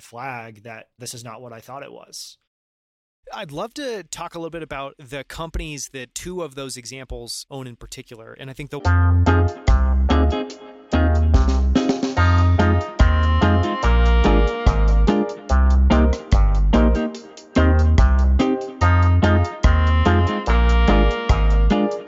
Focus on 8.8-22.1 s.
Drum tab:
CC |------------------------------------------------|x-----------------------------------------------|------------------------------------------------|------------------------------------------------|
HH |x-----x--x--x-----x--x--x-----x--x--------------|---x--x--x--x--x--x--x--x--x--x--x--x--x--x--x--|x--x--x--x--x--x--x--x--x--x--x--x--x--x--x--x--|x--x--x--x--x--x--x--x--x--x--x--x--x--x--x--x--|
SD |------------r-----------------------o-o---o-o-o-|------------r-----------------------r-----------|---------r--r-----------------------r-----r-----|------------r-----------------------r-----------|
BD |------------o-----------------------o-----------|------------o-----------------------o-----------|------------o-----------------------o-----------|------------o-----------------------o-----------|